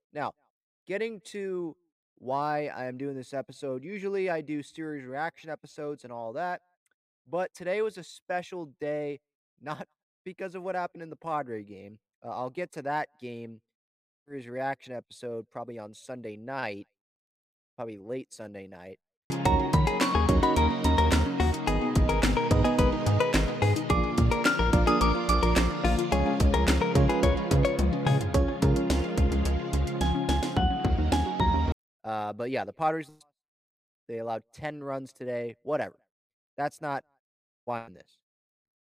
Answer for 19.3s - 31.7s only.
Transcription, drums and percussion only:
19.32 closed hi-hat medium
19.45 kick loud
19.45 closed hi-hat medium
19.73 kick loud
19.73 closed hi-hat medium
19.87 closed hi-hat medium
20.01 snare loud
20.01 clap loud
20.01 closed hi-hat medium
20.29 kick loud
20.29 closed hi-hat medium
20.43 closed hi-hat medium
20.56 closed hi-hat medium
20.84 closed hi-hat medium
20.98 closed hi-hat soft
21.12 snare loud
21.12 clap medium
21.12 closed hi-hat medium
21.40 open hi-hat medium
21.54 closed hi-hat medium
21.68 closed hi-hat medium
21.95 kick loud
21.95 closed hi-hat medium
22.09 closed hi-hat medium
22.23 snare loud
22.23 clap loud
22.23 closed hi-hat medium
22.51 kick loud
22.51 closed hi-hat medium
22.65 closed hi-hat soft
22.79 kick medium
22.79 closed hi-hat medium
23.07 closed hi-hat medium
23.20 closed hi-hat soft
23.34 snare loud
23.34 clap medium
23.34 closed hi-hat medium
23.62 open hi-hat medium
23.76 closed hi-hat medium
23.90 kick loud
23.90 closed hi-hat medium
24.18 kick loud
24.18 closed hi-hat medium
24.32 closed hi-hat medium
24.45 snare loud
24.45 clap loud
24.45 closed hi-hat medium
24.73 kick loud
24.73 closed hi-hat medium
24.87 closed hi-hat medium
25.01 closed hi-hat medium
25.29 closed hi-hat medium
25.43 closed hi-hat soft
25.56 snare loud
25.56 clap medium
25.56 closed hi-hat medium
25.85 open hi-hat medium
25.99 closed hi-hat medium
26.12 closed hi-hat medium
26.40 kick loud
26.40 closed hi-hat medium
26.54 closed hi-hat medium
26.68 snare loud
26.68 clap loud
26.68 closed hi-hat medium
26.95 kick loud
26.95 closed hi-hat medium
27.10 closed hi-hat soft
27.23 kick medium
27.23 closed hi-hat medium
27.51 kick medium
27.51 closed hi-hat medium
27.65 closed hi-hat soft
27.79 closed hi-hat medium
27.79 high tom medium
28.07 mid tom medium
28.07 open hi-hat medium
28.20 closed hi-hat medium
28.20 floor tom loud
28.34 kick loud
28.34 closed hi-hat medium
28.62 kick loud
28.62 closed hi-hat medium
28.76 closed hi-hat medium
28.90 snare loud
28.90 closed hi-hat medium
29.18 kick medium
29.18 closed hi-hat medium
29.32 closed hi-hat soft
29.45 closed hi-hat medium
29.73 closed hi-hat medium
29.87 closed hi-hat soft
30.01 snare medium
30.01 closed hi-hat medium
30.29 snare medium
30.29 closed hi-hat medium
30.43 snare medium
30.43 closed hi-hat medium
30.57 kick loud
30.85 kick loud
31.12 snare loud
31.40 kick loud

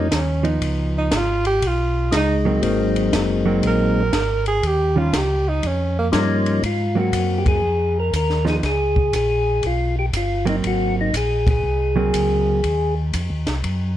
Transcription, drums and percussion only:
0.11 kick soft
0.11 snare medium
0.11 hi-hat pedal medium
0.11 ride medium
0.45 ride soft
0.61 kick soft
0.61 ride medium
1.11 kick soft
1.11 snare medium
1.11 hi-hat pedal medium
1.11 ride medium
1.45 ride soft
1.62 kick soft
1.62 ride medium
2.12 kick soft
2.12 snare medium
2.12 hi-hat pedal medium
2.12 ride medium
2.63 kick soft
2.63 ride medium
2.96 ride medium
3.13 kick soft
3.13 snare medium
3.13 hi-hat pedal medium
3.13 ride medium
3.63 kick soft
3.63 ride medium
4.13 kick soft
4.13 snare medium
4.13 hi-hat pedal medium
4.13 ride medium
4.46 ride soft
4.63 kick soft
4.63 ride medium
5.13 kick soft
5.13 snare medium
5.13 hi-hat pedal medium
5.13 ride medium
5.63 kick soft
5.63 ride medium
6.13 kick soft
6.13 snare medium
6.13 hi-hat pedal medium
6.13 ride medium
6.46 ride soft
6.63 kick soft
6.63 ride medium
7.13 kick soft
7.13 hi-hat pedal medium
7.13 ride medium
7.46 kick medium
7.46 ride medium
8.13 kick soft
8.13 hi-hat pedal medium
8.13 ride medium
8.30 snare soft
8.46 snare soft
8.63 kick soft
8.63 snare soft
8.63 ride medium
8.96 kick medium
9.13 kick soft
9.13 hi-hat pedal medium
9.13 ride medium
9.63 kick soft
9.63 ride soft
10.13 kick soft
10.13 hi-hat pedal medium
10.13 ride medium
10.47 ride soft
10.64 kick soft
10.64 ride medium
11.14 kick soft
11.14 hi-hat pedal medium
11.14 ride medium
11.47 kick medium
11.47 ride medium
12.14 kick soft
12.14 hi-hat pedal medium
12.14 ride medium
12.64 kick soft
12.64 ride medium
13.13 kick soft
13.13 hi-hat pedal medium
13.13 ride medium
13.47 snare soft
13.47 ride soft
13.64 kick soft
13.64 ride medium

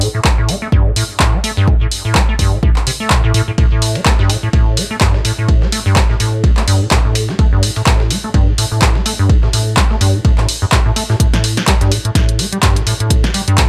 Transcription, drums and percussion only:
0.01 open hi-hat loud
0.24 kick loud
0.24 clap loud
0.49 open hi-hat medium
0.72 kick loud
0.96 open hi-hat loud
1.20 kick loud
1.20 clap loud
1.44 open hi-hat medium
1.68 kick loud
1.92 open hi-hat loud
2.15 kick loud
2.15 clap loud
2.39 kick medium
2.39 open hi-hat medium
2.63 kick loud
2.76 clap soft
2.87 open hi-hat loud
3.10 kick loud
3.10 clap loud
3.34 open hi-hat medium
3.58 kick loud
3.58 ride medium
3.82 open hi-hat loud
3.82 ride medium
3.95 ride soft
4.05 kick loud
4.05 snare loud
4.05 clap loud
4.05 ride medium
4.19 snare medium
4.29 open hi-hat medium
4.29 ride medium
4.53 kick loud
4.53 ride medium
4.77 open hi-hat loud
4.77 ride medium
5.01 kick loud
5.01 snare loud
5.01 clap loud
5.01 ride medium
5.14 snare soft
5.25 open hi-hat medium
5.25 ride medium
5.49 kick loud
5.49 ride medium
5.62 snare soft
5.72 open hi-hat loud
5.72 ride medium
5.96 kick loud
5.96 snare loud
5.96 clap loud
5.96 ride medium
6.10 snare soft
6.20 open hi-hat medium
6.20 ride medium
6.44 kick loud
6.44 ride medium
6.57 snare soft
6.57 clap soft
6.68 open hi-hat medium
6.68 open hi-hat loud
6.91 kick loud
6.91 snare loud
6.91 clap loud
6.91 ride medium
7.15 open hi-hat loud
7.15 ride medium
7.29 snare soft
7.39 kick loud
7.39 ride medium
7.63 open hi-hat loud
7.63 ride medium
7.76 ride soft
7.86 kick loud
7.86 snare loud
7.86 clap loud
7.86 ride medium
8.00 snare medium
8.10 open hi-hat medium
8.10 ride medium
8.34 kick loud
8.34 ride medium
8.58 open hi-hat loud
8.58 ride medium
8.82 kick loud
8.82 snare loud
8.82 clap loud
8.82 ride medium
8.95 snare soft
9.06 open hi-hat loud
9.06 ride medium
9.30 kick loud
9.30 ride medium
9.43 snare soft
9.53 open hi-hat loud
9.53 ride medium
9.77 kick loud
9.77 snare loud
9.77 clap loud
9.77 ride medium
9.91 snare soft
10.01 open hi-hat medium
10.01 ride medium
10.25 kick loud
10.25 ride medium
10.38 snare soft
10.38 clap soft
10.49 open hi-hat medium
10.49 open hi-hat loud
10.72 kick loud
10.72 snare loud
10.72 clap loud
10.72 ride medium
10.96 open hi-hat loud
10.96 ride medium
11.10 snare soft
11.20 kick loud
11.20 closed hi-hat medium
11.20 ride medium
11.34 snare medium
11.34 closed hi-hat soft
11.44 open hi-hat loud
11.44 ride medium
11.57 snare medium
11.57 closed hi-hat soft
11.57 ride soft
11.67 kick loud
11.67 snare loud
11.67 clap loud
11.67 closed hi-hat medium
11.67 ride medium
11.81 snare medium
11.81 closed hi-hat soft
11.91 open hi-hat medium
11.91 ride medium
12.05 closed hi-hat soft
12.15 kick loud
12.15 snare medium
12.15 closed hi-hat medium
12.15 ride medium
12.29 closed hi-hat soft
12.39 open hi-hat loud
12.39 ride medium
12.53 closed hi-hat soft
12.63 kick loud
12.63 snare loud
12.63 clap loud
12.63 closed hi-hat medium
12.63 ride loud
12.76 snare soft
12.76 closed hi-hat soft
12.87 open hi-hat medium
12.87 ride medium
13.00 closed hi-hat soft
13.10 kick loud
13.10 closed hi-hat medium
13.10 ride medium
13.24 snare soft
13.24 snare medium
13.24 closed hi-hat soft
13.34 open hi-hat loud
13.34 ride medium
13.48 closed hi-hat soft
13.58 kick loud
13.58 snare loud
13.58 clap loud
13.58 closed hi-hat medium
13.58 ride medium

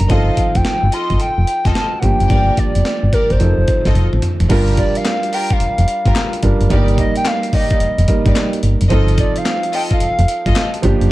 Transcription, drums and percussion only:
0.10 kick loud
0.10 closed hi-hat medium
0.37 kick medium
0.37 closed hi-hat medium
0.55 kick medium
0.55 closed hi-hat medium
0.65 snare loud
0.65 closed hi-hat medium
0.92 closed hi-hat medium
1.10 kick medium
1.10 closed hi-hat soft
1.20 closed hi-hat medium
1.47 closed hi-hat medium
1.65 kick medium
1.65 snare medium
1.65 closed hi-hat soft
1.75 snare loud
1.75 closed hi-hat medium
2.03 kick medium
2.03 closed hi-hat medium
2.20 closed hi-hat soft
2.30 kick loud
2.30 closed hi-hat medium
2.57 kick medium
2.57 closed hi-hat medium
2.75 closed hi-hat medium
2.85 snare loud
2.85 closed hi-hat medium
3.13 kick medium
3.13 closed hi-hat medium
3.30 kick medium
3.30 closed hi-hat soft
3.40 closed hi-hat medium
3.68 kick medium
3.68 closed hi-hat medium
3.85 kick medium
3.85 snare medium
3.85 closed hi-hat medium
3.95 closed hi-hat medium
3.95 high tom medium
4.13 mid tom medium
4.22 closed hi-hat medium
4.22 mid tom medium
4.40 closed hi-hat medium
4.40 floor tom medium
4.50 kick loud
4.50 closed hi-hat medium
4.50 crash medium
4.68 closed hi-hat soft
4.77 kick medium
4.77 closed hi-hat medium
4.95 closed hi-hat medium
5.05 snare loud
5.05 clap medium
5.05 closed hi-hat medium
5.23 closed hi-hat soft
5.33 open hi-hat medium
5.50 kick medium
5.50 closed hi-hat soft
5.60 closed hi-hat medium
5.78 closed hi-hat soft
5.88 closed hi-hat medium
6.06 kick loud
6.06 closed hi-hat medium
6.15 snare loud
6.15 clap medium
6.15 closed hi-hat medium
6.33 closed hi-hat medium
6.43 kick medium
6.43 closed hi-hat medium
6.61 closed hi-hat soft
6.70 kick loud
6.70 closed hi-hat medium
6.88 closed hi-hat soft
6.98 kick loud
6.98 closed hi-hat medium
7.16 closed hi-hat medium
7.25 snare loud
7.25 clap medium
7.25 closed hi-hat medium
7.43 closed hi-hat soft
7.53 kick loud
7.53 open hi-hat medium
7.70 kick medium
7.70 closed hi-hat soft
7.80 closed hi-hat medium
7.98 closed hi-hat soft
8.08 kick loud
8.08 closed hi-hat medium
8.26 kick medium
8.26 closed hi-hat medium
8.36 snare loud
8.36 clap medium
8.36 closed hi-hat medium
8.53 closed hi-hat soft
8.63 closed hi-hat medium
8.81 closed hi-hat medium
8.90 kick loud
8.90 closed hi-hat medium
9.08 closed hi-hat soft
9.18 kick loud
9.18 closed hi-hat medium
9.36 closed hi-hat medium
9.45 snare loud
9.45 clap medium
9.45 closed hi-hat medium
9.63 closed hi-hat soft
9.73 open hi-hat medium
9.91 kick medium
9.91 closed hi-hat soft
10.00 closed hi-hat medium
10.19 closed hi-hat medium
10.28 closed hi-hat medium
10.46 kick medium
10.46 closed hi-hat medium
10.56 snare loud
10.56 clap medium
10.56 closed hi-hat medium
10.74 closed hi-hat medium
10.83 kick loud
10.83 closed hi-hat medium
11.01 closed hi-hat medium

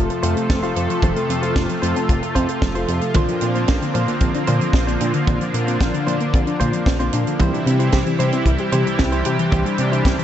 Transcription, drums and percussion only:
0.10 closed hi-hat medium
0.23 closed hi-hat loud
0.37 closed hi-hat medium
0.50 kick loud
0.50 snare loud
0.50 closed hi-hat medium
0.63 closed hi-hat medium
0.76 closed hi-hat medium
0.90 closed hi-hat medium
1.02 kick loud
1.02 closed hi-hat medium
1.02 high tom medium
1.16 closed hi-hat medium
1.30 closed hi-hat medium
1.43 closed hi-hat medium
1.56 kick loud
1.56 snare loud
1.56 closed hi-hat medium
1.69 closed hi-hat medium
1.83 closed hi-hat loud
1.96 closed hi-hat medium
2.09 kick loud
2.09 closed hi-hat medium
2.23 closed hi-hat medium
2.36 kick medium
2.36 closed hi-hat loud
2.49 closed hi-hat medium
2.62 kick loud
2.62 snare loud
2.62 closed hi-hat medium
2.75 closed hi-hat medium
2.88 closed hi-hat medium
3.01 closed hi-hat medium
3.15 kick loud
3.15 closed hi-hat medium
3.15 high tom medium
3.28 closed hi-hat medium
3.41 closed hi-hat medium
3.55 closed hi-hat soft
3.68 kick loud
3.68 snare loud
3.68 closed hi-hat medium
3.82 closed hi-hat medium
3.95 closed hi-hat medium
4.08 closed hi-hat soft
4.20 kick loud
4.20 closed hi-hat medium
4.34 closed hi-hat medium
4.47 closed hi-hat medium
4.61 closed hi-hat medium
4.73 kick loud
4.73 snare loud
4.73 closed hi-hat medium
4.88 closed hi-hat medium
5.01 closed hi-hat medium
5.14 closed hi-hat medium
5.27 kick loud
5.27 closed hi-hat medium
5.27 high tom medium
5.41 closed hi-hat medium
5.54 closed hi-hat loud
5.68 closed hi-hat medium
5.81 kick loud
5.81 snare loud
5.81 closed hi-hat medium
5.94 closed hi-hat medium
6.08 closed hi-hat medium
6.20 closed hi-hat soft
6.34 kick loud
6.34 closed hi-hat medium
6.47 closed hi-hat medium
6.60 kick medium
6.60 closed hi-hat medium
6.73 closed hi-hat medium
6.86 kick loud
6.86 snare loud
6.86 closed hi-hat medium
7.00 closed hi-hat soft
7.13 closed hi-hat loud
7.27 closed hi-hat medium
7.40 kick loud
7.40 closed hi-hat medium
7.40 high tom medium
7.54 closed hi-hat medium
7.67 closed hi-hat medium
7.80 closed hi-hat medium
7.92 kick loud
7.92 snare loud
7.92 closed hi-hat medium
8.07 closed hi-hat soft
8.20 closed hi-hat medium
8.33 closed hi-hat medium
8.46 kick loud
8.46 closed hi-hat medium
8.58 closed hi-hat soft
8.72 closed hi-hat loud
8.87 closed hi-hat soft
8.99 kick loud
8.99 snare loud
8.99 closed hi-hat medium
9.12 closed hi-hat medium
9.25 closed hi-hat loud
9.39 closed hi-hat medium
9.52 kick loud
9.52 closed hi-hat medium
9.52 high tom medium
9.66 closed hi-hat medium
9.78 closed hi-hat loud
9.93 closed hi-hat medium
10.05 kick loud
10.05 snare loud
10.05 closed hi-hat medium
10.19 closed hi-hat medium

